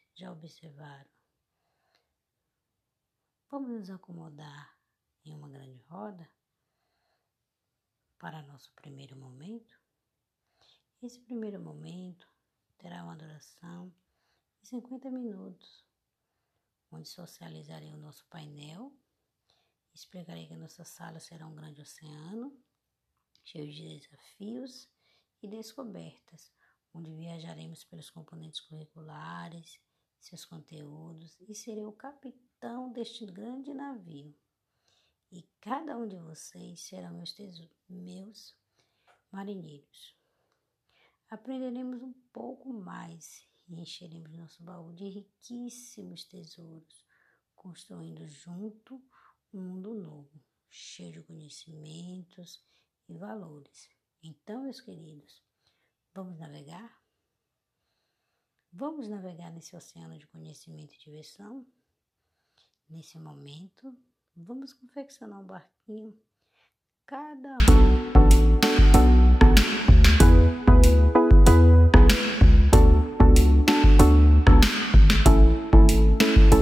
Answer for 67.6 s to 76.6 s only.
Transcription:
67.68 B1 B3 D4 F#4 A4, kick, closed hi-hat
68.15 A1 B3 D4 F#4 A4, kick
68.31 closed hi-hat
68.62 B3 D4 F#4 A4, snare
68.78 kick
68.94 B1 B3 D4 F#4 A4, closed hi-hat
69.41 A1 B3 D4 F#4 A4, kick, cross-stick
69.57 snare, closed hi-hat
69.88 D2, kick
70.04 snare
70.20 E2 B3 E4 G#4 B4, kick, closed hi-hat
70.67 D2 B3 E4 G#4 B4, kick
70.84 closed hi-hat
71.15 B3 E4 G#4 B4
71.31 kick
71.46 E2 B3 E4 G#4 B4, closed hi-hat
71.94 B1 B3 E4 G#4 B4, kick, cross-stick
72.10 snare, closed hi-hat
72.41 C#2, kick
72.72 D2 B3 D4 F#4 A4, kick, closed hi-hat
73.20 C#2 B3 D4 F#4 A4, kick
73.36 closed hi-hat
73.67 B3 D4 F#4 A4, snare
73.84 kick
73.99 D2 B3 D4 F#4 A4, closed hi-hat
74.46 C#2 B3 D4 F#4 A4, kick, cross-stick
74.62 snare, closed hi-hat
74.94 G#1, kick
75.10 snare
75.25 A1 A3 C#4 E4 A4, kick, closed hi-hat
75.73 G#1 A3 C#4 E4 A4, kick
75.89 closed hi-hat
76.20 A3 C#4 E4 A4, snare
76.36 kick
76.51 A1 A3 C#4 E4 A4, closed hi-hat

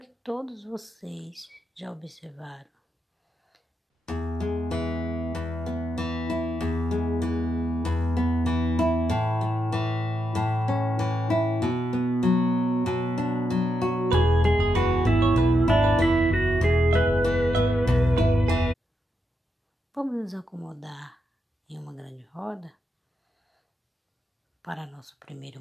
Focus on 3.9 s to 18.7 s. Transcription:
4.08 E2
4.40 G#3
4.71 E3
5.35 E2
5.66 B3
5.98 E3
6.30 E4
6.61 E2
6.91 G#3
7.22 E3
7.85 E2
8.17 B3
8.46 E3
8.79 E4
9.10 A2
9.41 A3
9.72 E3
10.35 A2
10.68 C#4
10.99 E3
11.30 E4
11.62 B2
11.93 B3
12.23 F#3
12.86 B2
13.18 D4
13.50 F#3
13.82 F#4
14.12 E1 E2 G#4 B4
14.44 G#3 G#4
14.59 F#1 G#4
14.75 E3 F#4 B4
15.05 G#1 B3 E4
15.22 C#5
15.36 B1 E2 B4
15.67 G#1 D4 E4
15.84 B4
15.99 F#1 E3 E4
16.30 F#1 F#4
16.61 E1 E2 G#4
16.93 G#3 B4 E5
17.07 F#1
17.24 E3
17.55 G#1 B3 E5
17.87 B1 E2
18.18 G#1 E4 B4
18.48 F#1 E3 G#4

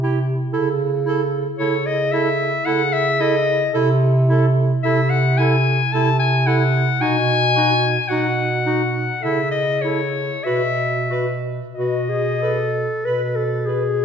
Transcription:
Already playing: C3
0.03 E4 G4
0.53 C#3 E4 A4
1.05 E4 A4
1.59 C#3 E4 A4 C#5
1.86 D#5
2.12 E4 A4 E5
2.65 C#3 E4 A4 F#5
2.93 E5
3.20 E4 A4 D#5
3.74 C3 E4 A4
4.29 E4 A4
4.83 C3 E4 A4 E5
5.10 F#5
5.38 E4 A4 G#5
5.93 C3 E4 A4 A5
6.20 G#5
6.47 E4 A4 F#5
7.00 B2 D#4 F#4 G#5
7.55 D#4 F#4
8.08 B2 D#4 F#4 F#5
8.66 D#4 F#4
9.23 C#3 E4 A4 E5
9.51 D#5
9.81 E4 A4 C#5
10.44 B2 F#4 B4 E5
11.10 F#4 B4
11.75 B2 F#4 D#5
11.79 B4
12.09 G#4
12.42 A4 B4
13.04 B2 B4
13.35 A4
13.66 G#4 B4

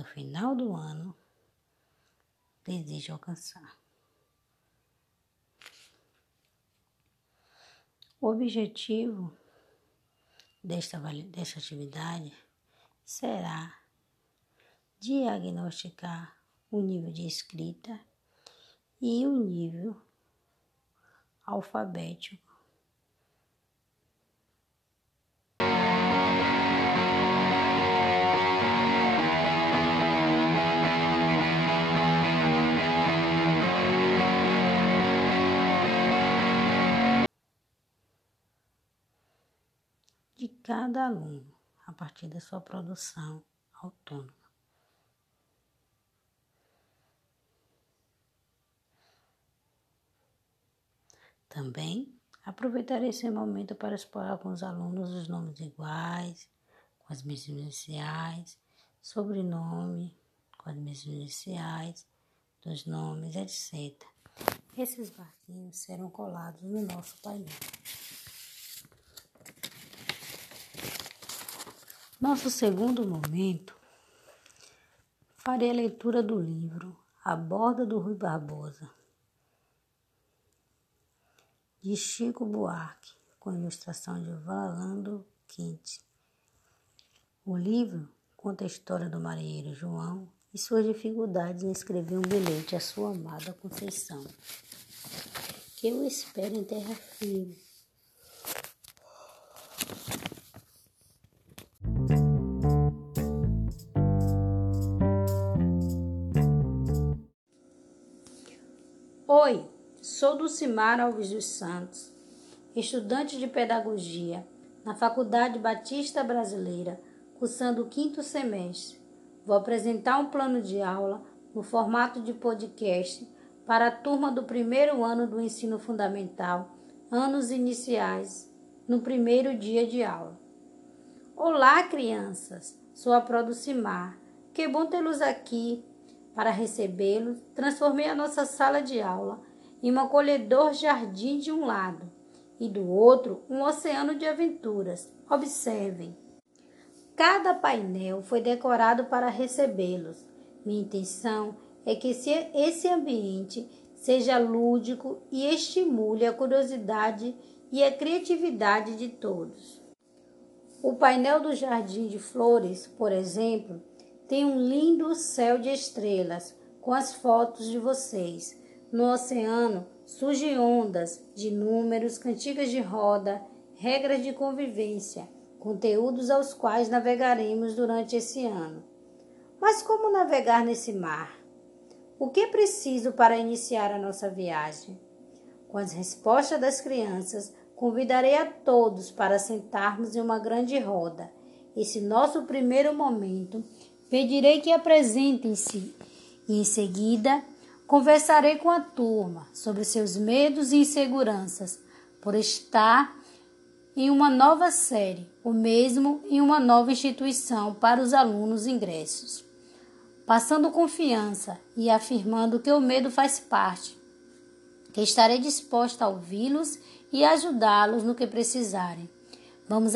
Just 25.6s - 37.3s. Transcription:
Already playing: F#3 A#3 F#4 A#4
25.60 C#4
26.11 C#4 F#4 A#4
26.39 A#3 C#4 F#4 A#4
26.95 F#3 A#3 C#4 F#4 A#4
27.23 C#4 F#4 A#4
27.50 A#3 C#4 F#4 A#4
27.78 C#4 F#4 A#4
28.34 C#4 F#4 A#4
28.61 A#3 C#4 F#4 A#4
29.17 E3 B3 E4 G#4
29.45 B3 E4 G#4
29.72 E3 B3 E4 G#4
29.99 B3 E4 G#4
30.55 B3 E4 G#4
30.83 E3 B3 E4 G#4
31.39 E3 B3 E4 G#4
31.67 B3 E4 G#4
31.94 E3 B3 E4 G#4
32.23 B3 E4 G#4
32.77 B3 E4 G#4
33.06 E3 B3 E4 G#4
33.61 F#3 A#3 C#4 F#4
33.89 A#3 C#4 F#4
34.17 F#3 A#3 C#4 F#4
34.44 A#3 C#4 F#4
35.00 A#3 C#4 F#4
35.27 F#3 A#3 C#4 F#4
35.83 F#3 A#3 C#4 F#4
36.11 A#3 C#4 F#4
36.38 F#3 A#3 C#4 F#4
36.67 A#3 C#4 F#4
37.22 F#4

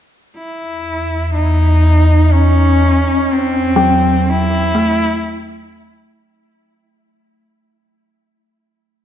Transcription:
0.34 E2 E4
1.34 D#4
2.32 C#4
3.29 E2 C4
3.76 F#3 G5
4.29 E4
4.75 A3

